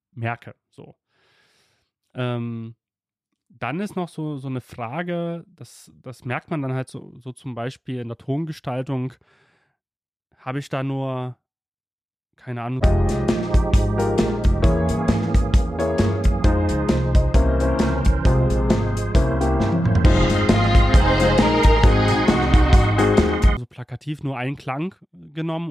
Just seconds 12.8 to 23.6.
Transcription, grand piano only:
Already playing: C#5 E5
12.83 G#3 F4 G4 D#5
13.98 G#3 F4 G4 A#4
14.62 E3 A#3 E4 G#4 C#5
15.79 A#3 E4 G#4 C#5
16.44 G#3 D#4 F4 C5
16.90 G#4 C5
17.15 C5 D#5
17.34 C3 A#3 C#4 E4 C5
17.61 A#3 C#4 E4 C5
18.25 C3 G#3 C4 F4 C5
19.14 C3 A#3 C#4 E4 C5
19.40 A#3 C#4 E4 G4
20.04 G#3 C4 D#4 F4 C5
21.20 G#3 C4 D#4 F4 C5
21.83 G#2 G#3 C4 D#4 F#4 C5
22.98 G#3 C4 D#4 F#4 G#4

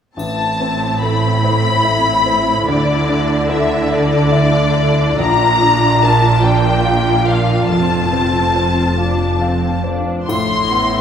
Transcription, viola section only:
0.17 C4 E4
2.68 D4
5.20 F4
7.69 C4
8.98 D4
9.42 C4
9.85 D4
10.29 E4

